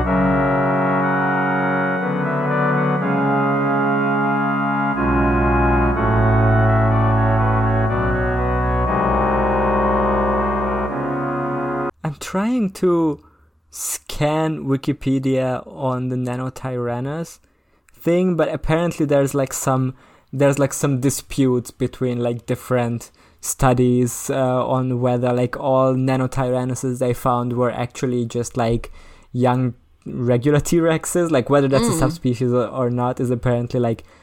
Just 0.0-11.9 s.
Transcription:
X:1
M:3/4
L:1/16
Q:1/4=61
K:F#m
V:1 name="Pipe organ"
e4 f4- f e d f | ^e8 g4 | f3 e d c B c d c B c | ^d6 ^B ^A G4 |]
V:2 name="Pipe organ" clef=bass
[C,F,C^A]8 [D,F,B,B]4 | [C,G,CG]8 [B,,,B,,G,C^E]4 | [A,,,A,,A,CF]8 [B,,,B,,F,B,F]4 | [^B,,,^B,,G,^DF]8 [C,=B,C^E]4 |]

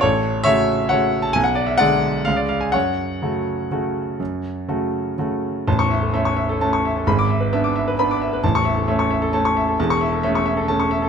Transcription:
X:1
M:3/4
L:1/16
Q:1/4=131
K:F#m
V:1 name="Grand piano"
[Ac]4 [ce]4 [cf]3 a | g f d e [df]4 ^e d e g | [cf]12- | [cf]8 z4 |
[K:A] a c' e A e c' e A a c' e A | b d' e B e d' e B b d' e B | a c' e A e c' e A a c' e A | a c' e A e c' e A a c' e A |]
V:2 name="Grand piano"
A,,,4 [C,A,F]4 [C,A,F]4 | B,,,4 [D,G,G]4 [C,,C,G,G]4 | F,,4 [C,A,F]4 [C,A,F]4 | F,,4 [C,A,F]4 [C,A,F]4 |
[K:A] [A,,,,A,,,]4 [A,C]4 [A,C]4 | [G,,,G,,]4 [B,D]4 [B,D]4 | [A,,,,A,,,]4 [A,C]4 [A,C]4 | [E,,,E,,]4 [A,C]4 [A,C]4 |]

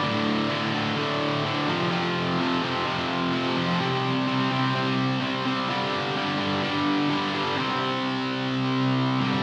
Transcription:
X:1
M:4/4
L:1/8
Q:1/4=127
K:Clyd
V:1 name="Distorted electric guitar" clef=bass
[D,,A,,D,]2 [D,,A,,D,] [D,,A,,D,] [D,,A,,D,]2 [D,,A,,D,] [=F,,C,=F,] | [=F,,C,=F,]2 [F,,C,F,] [F,,C,F,] [F,,C,F,]2 [F,,C,F,] [F,,C,F,] | [C,G,C]2 [C,G,C] [C,G,C] [C,G,C]2 [C,G,C] [C,G,C] | [G,,D,G,]2 [G,,D,G,] [G,,D,G,] [G,,D,G,]2 [G,,D,G,] [G,,D,G,] |
[C,G,C]6- [C,G,C] [G,,D,G,] |]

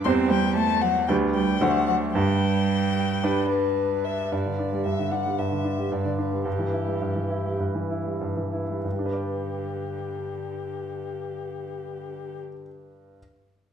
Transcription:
X:1
M:4/4
L:1/16
Q:1/4=109
K:G
V:1 name="Violin"
c'2 g2 a2 f2 g2 g2 f2 f2 | g8- g2 B4 e2 | d4 e2 f2 e4 d2 B2 | G8 z8 |
G16- | G16 |]
V:2 name="Cello" clef=bass
C2 G,2 A,2 F,2 G,2 G,2 F,2 F,2 | G,12- G,2 z2 | z4 G,4 z4 G,4 | z4 E,4 z4 E,4 |
D,16- | D,16 |]
V:3 name="Grand piano" clef=bass
[E,,G,Cc]8 [D,,G,DB]4 [D,,A,Dc]4 | G,,8 [G,DB]8 | G,, D, D G, G,, D, D G, G,, D, D G, G,, D, D G, | G,, E, E G, G,, E, E G, G,, E, E G, G,, E, E G, |
[G,,G,DBd]16- | [G,,G,DBd]16 |]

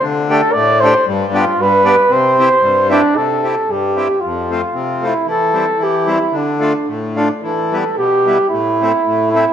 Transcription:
X:1
M:2/4
L:1/8
Q:"Swing" 1/4=113
K:C
V:1 name="Flugelhorn"
z A d c | z F B2 | c3 D | A2 G2 |
F3 E | A2 G E | D2 z D | A2 G2 |
E3 E |]
V:2 name="Accordion"
z [A,DG] z [A,DG] | z [B,DG] z [B,DG] | z [CEG] z [CEG] | z [CEG] z [CEG] |
z [A,CF] z [A,CF] | z [G,CE] z [G,CE] | z [A,DF] z [A,DF] | z [G,B,E] z [G,B,E] |
z [A,CE] z [A,CE] |]
V:3 name="Accordion" clef=bass
D,2 A,,2 | G,,2 G,,2 | C,2 G,,2 | C,2 G,,2 |
F,,2 C,2 | E,2 E,2 | D,2 A,,2 | E,2 B,,2 |
A,,2 A,,2 |]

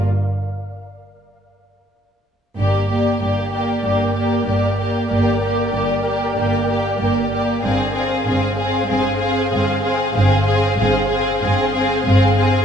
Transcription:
X:1
M:4/4
L:1/8
Q:1/4=95
K:Gphr
V:1 name="Violin section"
z8 | d d d d d d d d | d d d d d d d d | f f f f f f f f |
f f f f f f f f |]
V:2 name="Synth texture"
z8 | [Bdg]8- | [Bdg]8 | [Acf]8- |
[Acf]8 |]
V:3 name="Violin section"
z8 | G G G G G G G G | G G G G G G G G | A A A A A A A A |
A A A A A A A A |]
V:4 name="Viola section"
z8 | B, B, B, B, B, B, B, B, | B, B, B, B, B, B, B, B, | C C C C C C C C |
C C C C C C C C |]
V:5 name="Cello section" clef=bass
z8 | G,,2 G,,2 G,,2 G,,2 | G,,2 G,,2 G,,2 G,,2 | G,,2 G,,2 G,,2 G,,2 |
G,,2 G,,2 G,,2 G,,2 |]
V:6 name="Double bass section" clef=bass
z8 | G,,,2 G,,,2 G,,,2 G,,,2 | G,,,2 G,,,2 G,,,2 G,,,2 | G,,,2 G,,,2 G,,,2 G,,,2 |
G,,,2 G,,,2 G,,,2 G,,,2 |]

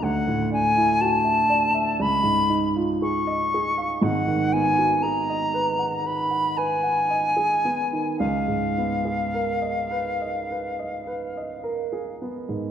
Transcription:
X:1
M:4/4
L:1/16
Q:1/4=58
K:C#mix
V:1 name="Flute"
f2 g2 =a4 b2 z2 c'4 | f2 g2 a4 b2 g6 | e12- e2 z2 |]
V:2 name="Grand piano"
=D,, =A,, =D =E F =e =d e C,, G,, ^D ^E G ^d G ^e | [G,,,G,,] D, B, F G d B f B f B f d G B, D, | C,, G,, B, G A d B d B d B d A G B, G,, |]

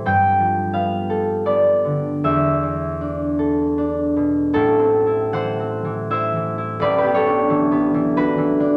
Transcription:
X:1
M:3/4
L:1/16
Q:1/4=81
K:Am
V:1 name="Harp"
g4 f4 d4 | e12 | [EA]4 [c^f]4 [ce]4 | [Bd] [GB] [A^c]6 [^FB]4 |]
V:2 name="Harp"
[G,,G,A]2 F,2 B,2 A2 B,2 D,2 | E,,2 E,2 D2 A2 D2 B,,2 | (3[A,,,A,,]2 C2 E2 (3E,2 C2 E,2 (3E2 E,2 E2 | (3[A,,,A,,]2 B,2 D2 (3E,2 B,2 E,2 (3D2 E,2 D2 |]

